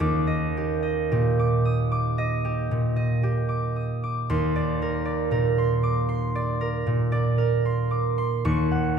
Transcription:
0.00 3.90 D#2 medium
0.00 0.26 D#5 medium
0.00 1.38 D6 medium
0.27 0.81 D#5 medium
0.57 1.11 G4 medium
0.83 2.17 D#5 medium
1.11 2.70 A#2 medium
1.11 2.44 G4 medium
1.39 1.90 D6 medium
1.65 2.10 D#6 medium
1.92 3.48 D6 medium
2.18 2.95 D#5 medium
2.45 3.22 G4 medium
2.71 4.35 A#2 medium
2.96 6.86 D#5 medium
3.23 7.13 G4 medium
3.49 4.02 D6 medium
3.76 4.21 D#6 medium
4.03 5.82 D6 medium
4.30 8.20 D#2 medium
4.30 5.57 C6 medium
4.56 5.04 D5 medium
4.82 5.30 A#4 medium
5.05 6.34 D5 medium
5.31 6.85 A#2 medium
5.31 6.60 A#4 medium
5.58 6.08 C6 medium
5.83 6.27 D6 medium
6.09 7.64 C6 medium
6.35 7.11 D5 medium
6.61 7.37 A#4 medium
6.87 8.48 A#2 medium
7.12 8.48 D5 medium
7.38 8.96 A#4 medium
7.66 8.17 C6 medium
7.91 8.36 D6 medium
8.18 8.48 C6 medium
8.45 8.99 D#2 medium
8.45 8.99 C#6 medium
8.71 8.99 F#5 medium

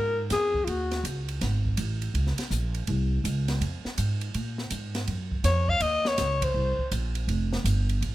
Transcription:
0.00 0.30 G#2 medium
0.00 0.20 A#4 loud
0.30 0.66 F2 medium
0.30 0.66 G#4 medium
0.30 snare soft
0.30 hi-hat pedal medium
0.30 ride medium
0.54 kick soft
0.65 1.03 D#2 medium
0.65 0.71 F4 medium
0.65 ride medium
0.69 1.05 F#4 medium
0.91 snare soft
0.91 ride soft
1.04 1.40 C#2 medium
1.04 hi-hat pedal medium
1.04 ride medium
1.28 ride soft
1.41 1.77 G#1 medium
1.41 snare soft
1.41 ride medium
1.65 kick soft
1.77 2.13 A1 medium
1.77 hi-hat pedal medium
1.77 ride medium
2.02 ride soft
2.14 2.36 C#2 medium
2.14 ride medium
2.27 snare soft
2.38 snare soft
2.38 ride medium
2.51 2.86 A#1 medium
2.51 hi-hat pedal medium
2.74 ride soft
2.87 3.23 C2 medium
2.87 ride medium
3.24 3.60 C#2 medium
3.24 hi-hat pedal medium
3.24 ride medium
3.48 snare soft
3.48 ride soft
3.61 3.83 F2 medium
3.61 ride medium
3.85 muted upright bass stroke soft
3.85 snare soft
3.98 4.34 G#2 medium
3.98 hi-hat pedal medium
3.98 ride medium
4.21 ride soft
4.34 4.70 A#2 medium
4.34 ride medium
4.58 snare soft
4.70 5.07 G#2 medium
4.70 hi-hat pedal medium
4.70 ride medium
4.95 snare soft
4.95 ride soft
5.07 5.43 F#2 medium
5.07 ride medium
5.32 kick medium
5.44 5.80 F2 medium
5.44 5.71 C#5 medium
5.44 snare soft
5.44 hi-hat pedal medium
5.44 ride medium
5.68 5.83 F5 medium
5.68 kick medium
5.80 6.17 D#2 medium
5.80 6.09 D#5 medium
5.80 ride medium
6.05 6.45 C#5 medium
6.05 snare medium
6.18 6.54 C#2 medium
6.18 snare soft
6.18 hi-hat pedal medium
6.18 ride medium
6.42 6.93 C5 medium
6.42 kick medium
6.42 ride medium
6.54 6.77 C2 medium
6.78 muted upright bass stroke soft
6.78 kick soft
6.91 7.27 A#1 medium
6.91 hi-hat pedal medium
6.91 ride medium
7.15 ride soft
7.28 7.64 F1 medium
7.28 ride medium
7.53 snare medium
7.64 8.00 G1 medium
7.64 hi-hat pedal medium
7.64 ride medium
7.89 ride soft
8.01 8.14 A#1 medium
8.01 ride medium

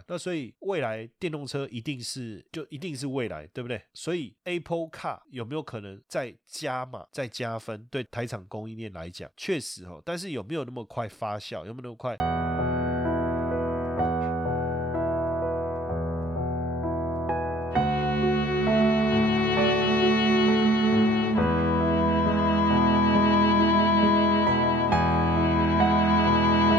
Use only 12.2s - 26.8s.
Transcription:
12.20 13.97 E2 soft
12.20 12.58 B2 soft
12.20 13.05 E4 soft
12.20 14.02 A4 medium
12.20 13.51 B4 medium
12.20 13.95 F#5 medium
12.58 13.33 B2 soft
13.05 13.80 E4 soft
13.51 13.99 B4 soft
13.97 15.84 E2 soft
13.97 14.90 F#5 soft
14.45 15.22 B2 soft
14.94 15.70 E4 soft
14.94 17.26 E5 soft
15.42 16.17 B4 soft
15.89 17.72 E2 soft
16.36 17.11 B2 soft
16.83 17.58 E4 soft
17.29 17.76 B4 soft
17.29 17.73 G#5 soft
17.75 19.53 D2 soft
17.75 21.33 A3 soft
17.75 21.33 F#4 soft
17.75 18.63 F#5 medium
18.23 18.94 F#4 soft
18.67 19.39 A3 soft
18.67 19.53 E5 medium
19.12 19.84 A2 soft
19.57 20.29 A3 soft
19.57 21.33 D5 medium
20.02 20.75 F#4 soft
20.48 21.20 A3 soft
20.92 21.37 A2 soft
21.37 23.11 E2 soft
21.37 24.88 G#3 soft
21.37 24.88 E4 medium
21.37 23.99 B4 medium
21.80 22.52 E4 soft
22.26 22.97 G#3 soft
22.70 23.41 B2 soft
23.15 23.85 G#3 soft
23.59 24.30 E4 soft
24.03 24.74 G#3 soft
24.47 25.19 B2 soft
24.47 24.89 B5 medium
24.92 26.67 E2 medium
24.92 26.78 G#3 medium
24.92 26.78 E4 medium
24.92 25.78 G#5 medium
25.36 26.08 E4 soft
25.80 26.53 G#3 soft
25.80 26.66 F#5 medium
26.25 26.78 B2 soft
26.70 26.78 G#3 soft
26.70 26.78 E5 medium

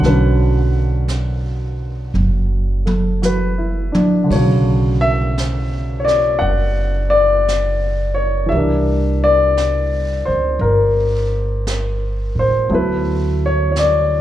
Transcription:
0.00 2.09 B1 medium
0.00 4.23 D3 soft
0.00 4.27 F#3 soft
0.00 4.29 A3 soft
0.00 4.30 F#5 medium
0.00 brush sweep soft
0.00 snare soft
0.06 4.31 C#4 medium
0.06 3.19 B4 medium
1.08 brush sweep soft
1.08 snare soft
1.08 hi-hat pedal soft
2.14 3.91 F#1 medium
2.14 mid tom soft
2.85 3.42 A4 soft
2.85 mid tom soft
3.22 3.91 F#4 soft
3.22 4.34 B4 medium
3.22 hi-hat pedal soft
3.22 mid tom soft
3.58 4.14 E4 soft
3.92 4.48 D4 soft
3.92 muted upright bass stroke soft
3.92 mid tom medium
4.24 8.49 D3 soft
4.24 8.50 F#3 soft
4.31 6.38 B1 medium
4.31 8.52 A3 soft
4.31 5.05 C#5 medium
4.31 brush sweep soft
4.31 kick medium
4.31 ride soft
4.35 8.54 C#3 soft
5.01 5.93 E5 loud
5.38 brush sweep soft
5.38 snare soft
5.38 hi-hat pedal soft
6.00 6.08 C#5 medium
6.05 6.40 D5 medium
6.05 snare soft
6.39 8.47 F#1 medium
6.39 7.14 F#5 medium
6.44 brush sweep soft
7.10 8.19 D5 medium
7.48 brush sweep soft
7.48 snare soft
7.48 hi-hat pedal soft
8.14 8.50 C#5 medium
8.46 12.67 E3 soft
8.46 12.68 G3 soft
8.46 9.24 E5 medium
8.52 10.23 C2 medium
8.52 10.60 A#4 soft
8.52 brush sweep soft
8.57 12.72 D4 soft
9.24 10.31 D5 medium
9.57 brush sweep soft
9.57 snare soft
9.57 hi-hat pedal medium
10.25 10.58 C#2 medium
10.25 10.60 C5 medium
10.59 12.32 G1 medium
10.59 11.61 A#4 medium
10.59 brush sweep soft
11.67 brush sweep soft
11.67 snare soft
11.67 hi-hat pedal medium
12.35 12.67 A2 medium
12.35 12.72 C5 medium
12.69 14.21 D2 medium
12.69 14.21 F#3 soft
12.69 14.21 A3 soft
12.69 14.21 B3 soft
12.69 14.21 E4 medium
12.69 brush sweep soft
12.75 13.46 B4 medium
13.46 13.70 C#5 medium
13.72 13.75 C#5 medium
13.76 14.21 D5 medium
13.76 brush sweep soft
13.76 snare soft
13.76 hi-hat pedal soft

